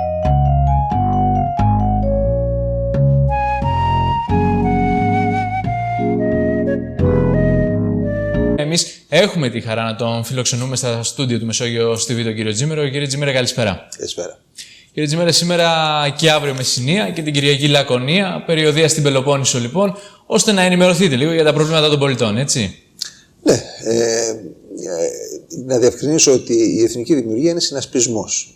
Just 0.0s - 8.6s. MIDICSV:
0, 0, Header, 1, 5, 480
1, 0, Start_track
1, 0, Key_signature, 6, "major"
1, 0, Tempo, 674157
1, 1134, Time_signature, 4, 2, 24, 8
1, 6108, End_track
2, 0, Start_track
2, 0, Title_t, "Flute"
2, 0, Program_c, 0, 73
2, 2347, Note_on_c, 0, 80, 104
2, 2564, Note_off_c, 0, 80, 0
2, 2585, Note_on_c, 0, 82, 105
2, 3031, Note_off_c, 0, 82, 0
2, 3062, Note_on_c, 0, 80, 94
2, 3282, Note_off_c, 0, 80, 0
2, 3300, Note_on_c, 0, 78, 109
2, 3989, Note_off_c, 0, 78, 0
2, 4023, Note_on_c, 0, 77, 98
2, 4374, Note_off_c, 0, 77, 0
2, 4406, Note_on_c, 0, 75, 81
2, 4716, Note_off_c, 0, 75, 0
2, 4745, Note_on_c, 0, 73, 94
2, 4798, Note_off_c, 0, 73, 0
2, 4985, Note_on_c, 0, 71, 86
2, 5226, Note_on_c, 0, 75, 86
2, 5237, Note_off_c, 0, 71, 0
2, 5516, Note_off_c, 0, 75, 0
2, 5705, Note_on_c, 0, 74, 77
2, 6108, Note_off_c, 0, 74, 0
2, 6108, End_track
3, 0, Start_track
3, 0, Title_t, "Vibraphone"
3, 0, Program_c, 1, 11
3, 0, Note_on_c, 1, 75, 89
3, 161, Note_on_c, 1, 78, 91
3, 172, Note_off_c, 1, 75, 0
3, 316, Note_off_c, 1, 78, 0
3, 322, Note_on_c, 1, 77, 87
3, 478, Note_on_c, 1, 80, 87
3, 493, Note_off_c, 1, 77, 0
3, 642, Note_on_c, 1, 78, 99
3, 651, Note_off_c, 1, 80, 0
3, 795, Note_off_c, 1, 78, 0
3, 804, Note_on_c, 1, 78, 90
3, 963, Note_on_c, 1, 77, 90
3, 974, Note_off_c, 1, 78, 0
3, 1119, Note_on_c, 1, 80, 109
3, 1134, Note_off_c, 1, 77, 0
3, 1195, Note_off_c, 1, 80, 0
3, 1280, Note_on_c, 1, 78, 93
3, 1355, Note_off_c, 1, 78, 0
3, 1442, Note_on_c, 1, 73, 83
3, 2620, Note_off_c, 1, 73, 0
3, 3045, Note_on_c, 1, 54, 72
3, 3049, Note_on_c, 1, 58, 65
3, 3053, Note_on_c, 1, 61, 64
3, 3057, Note_on_c, 1, 53, 67
3, 3061, Note_on_c, 1, 68, 76
3, 3749, Note_off_c, 1, 54, 0
3, 3751, Note_off_c, 1, 58, 0
3, 3753, Note_off_c, 1, 61, 0
3, 3756, Note_off_c, 1, 53, 0
3, 3758, Note_off_c, 1, 68, 0
3, 4247, Note_on_c, 1, 54, 60
3, 4251, Note_on_c, 1, 58, 58
3, 4255, Note_on_c, 1, 61, 62
3, 4260, Note_on_c, 1, 65, 60
3, 4265, Note_on_c, 1, 68, 72
3, 4780, Note_off_c, 1, 54, 0
3, 4782, Note_off_c, 1, 58, 0
3, 4784, Note_off_c, 1, 61, 0
3, 4786, Note_off_c, 1, 65, 0
3, 4789, Note_off_c, 1, 68, 0
3, 4966, Note_on_c, 1, 53, 71
3, 4971, Note_on_c, 1, 56, 59
3, 4975, Note_on_c, 1, 59, 57
3, 4978, Note_on_c, 1, 63, 63
3, 4981, Note_on_c, 1, 67, 63
3, 5030, Note_on_c, 1, 68, 77
3, 5032, Note_off_c, 1, 67, 0
3, 5670, Note_off_c, 1, 53, 0
3, 5672, Note_off_c, 1, 56, 0
3, 5675, Note_off_c, 1, 59, 0
3, 5676, Note_off_c, 1, 63, 0
3, 5702, Note_off_c, 1, 68, 0
3, 5925, Note_on_c, 1, 53, 72
3, 5929, Note_on_c, 1, 56, 63
3, 5935, Note_on_c, 1, 58, 72
3, 5940, Note_on_c, 1, 62, 65
3, 5943, Note_on_c, 1, 68, 84
3, 6108, Note_off_c, 1, 53, 0
3, 6108, Note_off_c, 1, 56, 0
3, 6108, Note_off_c, 1, 58, 0
3, 6108, Note_off_c, 1, 62, 0
3, 6108, Note_off_c, 1, 68, 0
3, 6108, End_track
4, 0, Start_track
4, 0, Title_t, "Upright bass"
4, 0, Program_c, 2, 32
4, 0, Note_on_c, 2, 41, 80
4, 151, Note_off_c, 2, 41, 0
4, 176, Note_on_c, 2, 37, 107
4, 538, Note_off_c, 2, 37, 0
4, 651, Note_on_c, 2, 31, 110
4, 1015, Note_off_c, 2, 31, 0
4, 1131, Note_on_c, 2, 32, 121
4, 1612, Note_off_c, 2, 32, 0
4, 1612, Note_on_c, 2, 34, 85
4, 2069, Note_off_c, 2, 34, 0
4, 2095, Note_on_c, 2, 37, 108
4, 2335, Note_off_c, 2, 37, 0
4, 2335, Note_on_c, 2, 35, 85
4, 2563, Note_off_c, 2, 35, 0
4, 2577, Note_on_c, 2, 29, 95
4, 2938, Note_off_c, 2, 29, 0
4, 3056, Note_on_c, 2, 30, 102
4, 3511, Note_off_c, 2, 30, 0
4, 3537, Note_on_c, 2, 32, 77
4, 3992, Note_off_c, 2, 32, 0
4, 4016, Note_on_c, 2, 34, 96
4, 4471, Note_off_c, 2, 34, 0
4, 4497, Note_on_c, 2, 28, 84
4, 4952, Note_off_c, 2, 28, 0
4, 4977, Note_on_c, 2, 29, 103
4, 5432, Note_off_c, 2, 29, 0
4, 5459, Note_on_c, 2, 32, 82
4, 5913, Note_off_c, 2, 32, 0
4, 5939, Note_on_c, 2, 34, 92
4, 6108, Note_off_c, 2, 34, 0
4, 6108, End_track
5, 0, Start_track
5, 0, Title_t, "Muted upright bass strokes"
5, 556, Note_on_c, 9, 29, 49
5, 627, Note_off_c, 9, 29, 0
5, 1038, Note_on_c, 9, 29, 51
5, 1109, Note_off_c, 9, 29, 0
5, 2959, Note_on_c, 9, 29, 51
5, 3030, Note_off_c, 9, 29, 0
5, 6108, End_track
0, 0, End_of_file